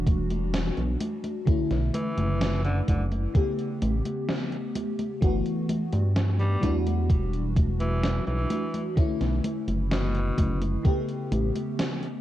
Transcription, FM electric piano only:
Already playing: E3 G3 D4 F#4
1.45 D3 A3 C#4 E4
3.33 C#3 A3 B3 G4
5.21 E3 A3 B3 F#4
6.61 E3 G3 D4 F#4
8.96 D3 A3 C#4 E4
10.83 C#3 A3 B3 G4

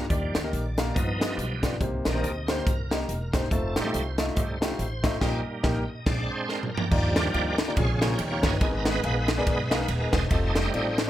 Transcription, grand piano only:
0.10 D#3 A#3 D#4 G4 D5
0.43 A#3 D#4 G4 A#4
0.77 A#3 D#4 G4 F5
0.96 G2
1.20 B3 F4 G4 D#5
1.63 B3 F4 G4 D5
1.81 C3 A#3 D#4 G4 C5
2.14 A#3 D#4 G4 C5
2.48 A#3 D#4 G4 C5
2.91 A#3 D#4 G4 D#5
3.34 A#3 D#4 G4 C5
3.51 A3 D#4 F4 C5
3.85 A3 D#4 F4 G4
4.18 A3 D#4 F4 D#5
4.61 A3 D#4 F4 G4
5.03 A3 D#4 F4 D#5
5.21 A#2 A#3 D#4 G4 D#5
5.63 A#3 D#4 G4 A#4
6.91 D#3 A#3 D#4 F4 G4 D5
7.33 A#3 D#4 F4 G4 D#5
7.67 A#3 D#4 F4 G4 D5
7.77 A#2
8.01 A#3 C#4 F4 G#4 C#5
8.19 D#3
8.31 A#3 D#4 F4 G4 C#5
8.61 G#2 B3 D#4 G#4 A#4 D#5
9.04 B3 D#4 G#4 A#4 F5
9.37 B3 D#4 G#4 A#4 D5
9.70 B3 D#4 G#4 A#4 F5
10.01 B3 D#4 G#4 A#4 D#5
10.30 C4 D#4 F4 A4 D#5
10.74 C4 D#4 F4 A4 D5

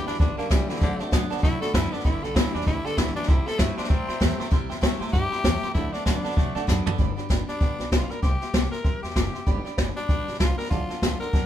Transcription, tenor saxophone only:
0.07 D4
0.20 D4
0.38 A#3
0.52 G3
0.69 D3
0.82 D3
1.43 E4
1.62 A4
1.74 E4
1.92 D4
2.05 E4
2.24 A4
2.36 E4
2.54 D4
2.66 E4
2.86 A4
2.98 E4
3.16 D4
3.28 E4
3.47 A4
3.59 E4
3.78 D4
3.89 C4
5.13 G4
5.74 E4
5.93 D4
6.06 D4
7.49 D4
7.92 F4
8.11 A#4
8.22 G4
8.72 A#4
9.02 G4
9.96 D4
10.40 F4
10.58 A#4
10.70 F4
11.20 A#4

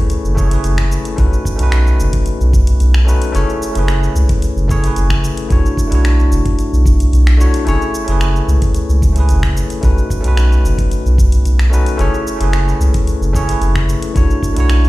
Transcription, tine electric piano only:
Already playing: A3 C#4 E4 G#4 B4 C#5
0.35 A3 C#4 E4 G#4 C#5
0.47 A3 C#4 E4
0.53 G#4 B4
1.16 A3 C#4 D#4 F#4 B4
1.56 A3 C#4 D#4
1.61 F#4 B4
3.05 A3 C#4 D#4 F#4 B4
3.32 A3 C#4 E4 G#4 C#5
3.72 A3 C#4 E4
3.77 G#4 B4
4.68 A3 C#4 E4 G#4 C#5
4.80 A3 C#4 E4
4.86 G#4 B4
5.49 A3 D4 E4 F#4 C#5
5.88 A3 D4 E4
5.93 F#4 C#5
7.38 A3 D4 E4 F#4 C#5
7.65 A3 C#4 E4 G#4 C#5
8.04 A3 C#4 E4
8.10 G#4 B4
9.13 A3 C#4 E4
9.18 G#4 B4
9.81 A3 C#4 D#4 F#4 B4
10.21 A3 C#4 D#4
10.26 F#4 B4
11.70 A3 C#4 D#4 F#4 B4
11.97 A3 C#4 E4 G#4 C#5
12.36 A3 C#4 E4
12.42 G#4 B4
13.33 A3 C#4 E4 G#4 C#5
13.45 A3 C#4 E4
13.50 G#4 B4
14.14 A3 D4 E4 F#4 C#5
14.53 A3 D4 E4
14.58 F#4 C#5

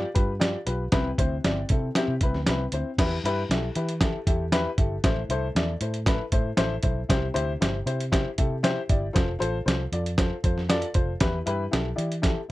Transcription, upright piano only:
0.14 F4 G4 B4
0.40 F4 G4 D5
0.66 F4 G4 B4
0.92 C3 C4 E4 B4
1.18 C4 E4 C5
1.44 C4 E4 D5
1.70 C4 E4 A4
1.97 C4 E4 G4
2.23 C4 E4 B4
2.48 C4 E4 B4
2.73 C4 E4 C5
2.99 E3 E4 G4 B4
3.25 E4 G4 B4
3.51 E4 G4 A4
3.76 E4 G4 B4
4.01 E4 G4 A4
4.27 E4 G4 A4
4.53 E4 G4 B4
4.78 E4 G4 A4
5.04 A2 E4 A4 C5
5.30 E4 A4 C5
5.56 E4 A4 D5
5.81 E4 A4 C5
6.07 E4 A4 B4
6.32 E4 A4 C5
6.57 E4 A4 C5
6.83 E4 A4 C5
7.09 C3 E4 G4 C5
7.34 E4 G4 C5
7.61 E4 G4 C5
7.86 E4 G4 C5
8.12 E4 G4 C5
8.38 E4 G4 A4
8.63 E4 G4 C5
8.89 E4 G4 D5
9.13 F4 A4 C5
9.39 F4 A4 C5
9.65 F4 A4 C5
9.92 F4 A4 D5
10.18 F4 A4 C5
10.43 F4 A4 C5
10.69 F4 A4 D5
10.94 F4 A4 C5
11.21 E3 E4 G4 B4
11.46 E4 G4 B4
11.71 E4 G4 A4
11.96 E4 G4 D5
12.22 E4 G4 A4

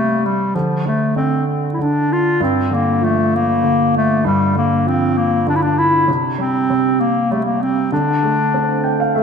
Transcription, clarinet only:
Already playing: A3
0.25 G3
0.55 F3
0.87 A3
1.17 C4
1.73 E4
1.81 D4
2.12 F4
2.42 C4
2.74 A#3
3.04 A3
3.35 A#3
3.97 A3
4.27 G3
4.58 A#3
4.88 C4
5.18 A#3
5.48 D4
5.56 E4
5.62 D4
5.78 E4
6.40 C4
7.00 A#3
7.31 A3
7.45 A#3
7.62 C4
7.93 D4

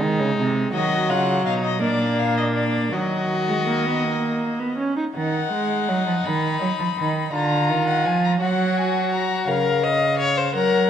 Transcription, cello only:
0.02 D#3
0.20 C#3
0.38 C3
0.74 D#3
1.10 C#3
1.46 B2
1.82 A#2
2.92 D#3
5.16 D#3
5.52 G#3
5.88 F#3
6.07 F3
6.24 D#3
6.61 F#3
6.79 F3
6.98 D#3
7.33 D3
7.69 D#3
8.05 F3
8.41 F#3
9.48 C#3
10.55 F#3

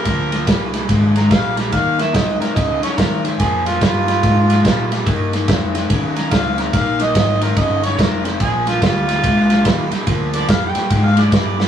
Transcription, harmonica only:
Already playing: A#4
1.17 A#5
1.32 F5
1.58 A#5
1.73 F5
2.00 E5
2.15 D#5
2.41 A#4
2.56 D#5
2.83 C#5
2.97 A#4
3.39 G#4
3.67 F4
3.82 F4
6.17 A#5
6.32 F5
6.60 A#5
6.75 F5
7.01 D#5
7.16 D#5
7.42 A#4
7.58 D#5
7.84 C#5
8.00 A#4
8.41 G#4
8.68 F4
8.83 F4
10.35 D5
10.49 F5
10.64 G5
11.05 F5
11.19 D5
11.33 D5

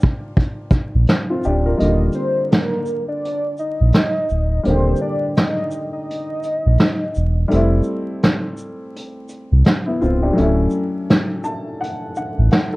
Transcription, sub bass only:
0.95 A#1
1.45 D1
1.80 D#1
3.80 A#1
4.30 D1
4.66 D#1
6.66 A#1
7.16 E1
7.52 F1
9.52 C2
10.02 C#1
10.38 D1
12.38 A1

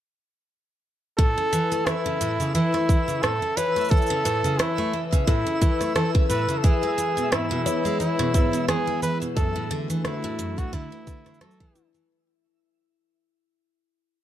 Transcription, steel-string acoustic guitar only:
1.18 A2
1.38 C#3
1.53 E3
1.72 A3
1.87 E3
2.06 C#3
2.21 A2
2.40 C#3
2.55 E3
2.74 A3
2.89 E3
3.08 C#3
3.23 A2
3.42 C#3
3.57 E3
3.76 A3
3.91 E3
4.10 C#3
4.25 A2
4.44 C#3
4.59 E3
4.78 A3
4.93 E3
5.12 C#3
5.27 A2
5.46 C#3
5.61 E3
5.81 A3
5.95 E3
6.15 C#3
6.30 A2
6.49 C#3
6.64 E3
6.83 G#3
6.98 E3
7.17 B2
7.32 G#2
7.51 B2
7.66 E3
7.85 G#3
8.00 E3
8.19 B2
8.34 G#2
8.53 B2
8.68 E3
8.87 G#3
9.02 E3
9.22 B2
9.37 F#2
9.56 A2
9.71 D3
9.90 E3
10.05 D3
10.24 A2
10.39 F#2
10.73 D3
10.92 E3
11.07 D3
11.26 D3
11.41 F#3
11.60 E3
11.75 D3
11.94 E3

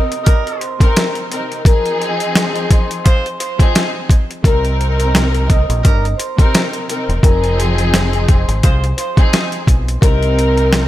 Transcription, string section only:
Already playing: C3 C4 D#4 A#4
0.78 C3 C4 D#4 A#4
1.30 C3 C4 D#4 A#4
1.65 F3 C4 D#4 G#4
3.57 F3 C4 D#4 G#4
4.43 C3 C4 D#4 A#4
6.36 C3 C4 D#4 A#4
6.88 C3 C4 D#4 A#4
7.23 F3 C4 D#4 G#4
9.15 F3 C4 D#4 G#4
10.01 C3 C4 D#4 A#4

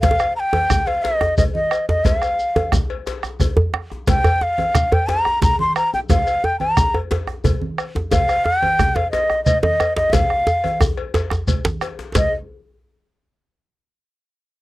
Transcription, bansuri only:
0.01 F5
0.36 G5 A#5
0.87 F5
1.03 D#5
1.37 D#5
1.54 D#5
1.89 D#5
2.05 F5
4.09 G5
4.43 F5
4.93 G5
5.09 A#5
5.43 A#5
5.60 C6
5.77 A#5
5.94 G5
6.10 F5
6.45 G5
6.60 A#5
8.12 F5
8.45 G5
8.95 F5
9.11 D#5
9.44 D#5
9.62 D#5
9.96 D#5
10.13 F5
12.17 D#5

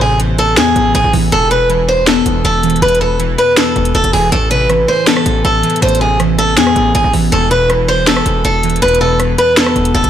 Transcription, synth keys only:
Already playing: A2 E3 B3
0.00 C3
0.20 E3
0.57 B3
0.76 A2
1.13 E3
1.32 E2
1.51 B2
1.70 E3
2.07 B3
2.25 E2
2.64 E3
2.82 E2
3.01 B2
3.19 E3
3.57 B3
3.76 E2
4.14 E3
4.33 A2
4.52 C3
4.69 E3
5.07 B3
5.26 A2
5.63 E3
5.82 A2
6.01 C3
6.20 E3
6.58 B3
6.76 A2
7.14 E3
7.33 E2
7.51 B2
7.70 E3
8.07 B3
8.25 E2
8.64 E3
8.82 E2
9.01 B2
9.19 E3
9.57 B3
9.76 E2

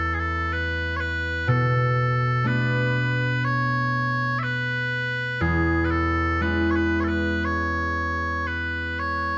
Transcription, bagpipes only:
Already playing: A4
0.14 G#4
0.19 A4
0.53 B4
0.96 B4 C#5
1.49 A4
2.47 B4
3.44 C#5
4.39 E5
4.43 B4
5.41 G#4
5.85 B4
5.91 A4
6.42 B4
6.71 C#5
6.75 B4
7.00 A4 C#5
7.08 B4
7.45 C#5
8.47 B4
8.99 C#5

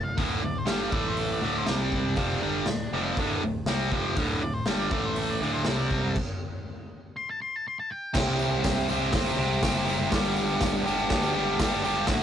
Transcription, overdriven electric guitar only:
0.18 D2 A2 D3
0.42 D2 A2
0.66 G2 D3 G3
0.92 A2 E3 A3
1.42 D2 A2 D3
1.66 C3 G3 C4
2.17 F2 C3 F3
2.42 G2 D3 G3
2.68 D2 A2
2.93 F2 C3 F3
3.18 D2 A2 D3
3.43 D2 A2
3.67 C3 G3 C4
3.92 F2 C3 F3
4.17 D2 A2 D3
4.42 D2 A2
4.66 G2 D3 G3
4.91 A2 E3 A3
5.42 D2 A2 D3
5.66 C3 G3 C4
8.14 C3 G3 C4 E4 G4 C5
8.89 C4 E4 G4 C5
9.13 C4 E4 G4 C5
9.37 C4 E4 G4 C5
9.63 C3 G3 C4 E4 G4 C5
9.87 C4 E4 G4 C5
10.13 G2 D3 G3 B3 D4 G4
10.86 G3 B3 D4 G4
11.11 G3 B3 D4 G4
11.34 G3 B3 D4 G4
11.60 G2 D3 G3 B3 D4 G4
11.84 G3 B3 D4 G4
12.08 D2 A2 D3 A3 F#4

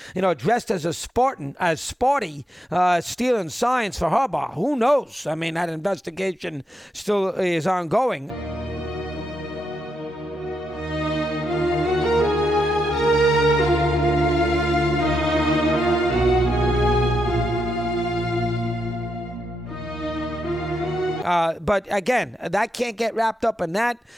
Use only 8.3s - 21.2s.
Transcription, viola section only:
8.35 F#3 D#4
8.75 A#3 F#4
9.15 F#3 D#4
9.56 A#3 F#4
9.95 F#3 D#4
10.35 A#3 F#4
10.74 D#4
11.48 F4
11.84 F#4
12.04 A#4
12.21 G#4
12.93 A#4
13.61 F4
13.96 F4
15.01 D#4
15.75 F4
16.12 F#4
16.49 G#4
17.28 F4
19.69 D#4
20.46 F4
20.85 F#4

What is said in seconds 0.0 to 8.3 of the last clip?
You know, dressed as a Spartan, as Sparty, uh, stealing signs for Harbaugh. Who knows? I mean, that investigation still is ongoing.